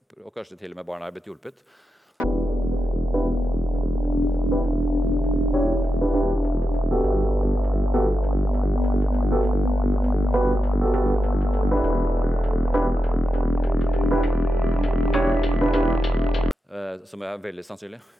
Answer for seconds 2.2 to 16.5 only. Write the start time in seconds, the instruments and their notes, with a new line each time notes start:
Already playing: ambient pad B3 A4 F#5, grand piano D4 E4 G4 B4
2.23 wobble bass E1, ambient pad D4, closed hi-hat, crash
2.73 ambient pad E5
2.84 ambient pad G4, closed hi-hat
3.14 grand piano D4 E4 G4 B4, closed hi-hat
3.44 closed hi-hat
3.75 closed hi-hat
4.04 closed hi-hat
4.22 closed hi-hat
4.30 closed hi-hat
4.34 closed hi-hat
4.40 closed hi-hat
4.52 grand piano D4 E4 G4 B4
4.64 closed hi-hat
5.24 closed hi-hat
5.54 grand piano D4 E4 G4 C#5, closed hi-hat
5.84 closed hi-hat
6.01 grand piano D4 E4 G4 B4
6.14 grand piano D4 E4 G4 B4, closed hi-hat
6.44 closed hi-hat
6.62 closed hi-hat
6.74 closed hi-hat
6.91 grand piano B3 F#4 G4 A4
7.04 wobble bass G1, ambient pad B3, closed hi-hat
7.29 ambient pad F#5
7.56 ambient pad A4
7.64 closed hi-hat
7.94 grand piano B3 F#4 G4 A4, closed hi-hat
8.24 closed hi-hat
8.54 closed hi-hat
8.84 closed hi-hat
9.02 closed hi-hat
9.14 closed hi-hat
9.32 grand piano B3 F#4 G4 A4
9.44 closed hi-hat
10.04 closed hi-hat
10.34 grand piano B3 F#4 G4 B4, closed hi-hat
10.63 closed hi-hat
10.81 grand piano B3 F#4 G4 A4
10.94 grand piano B3 F#4 G4 A4, closed hi-hat
11.24 closed hi-hat
11.41 closed hi-hat
11.54 closed hi-hat
11.71 grand piano D4 E4 G4 B4
11.84 wobble bass E1, ambient pad D4, closed hi-hat
12.44 closed hi-hat
12.55 ambient pad G4
12.74 grand piano D4 E4 G4 B4, ambient pad E5, closed hi-hat
13.04 closed hi-hat
13.34 closed hi-hat
13.64 closed hi-hat
13.81 closed hi-hat
13.93 closed hi-hat
14.11 grand piano D4 E4 G4 B4
14.23 closed hi-hat
14.83 closed hi-hat
15.14 grand piano D4 E4 G4 C#5, closed hi-hat
15.43 closed hi-hat
15.61 grand piano D4 E4 G4 B4
15.74 grand piano D4 E4 G4 B4, closed hi-hat
16.04 closed hi-hat
16.34 closed hi-hat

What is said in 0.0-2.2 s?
og kanskje til og med barna er blitt hjulpet,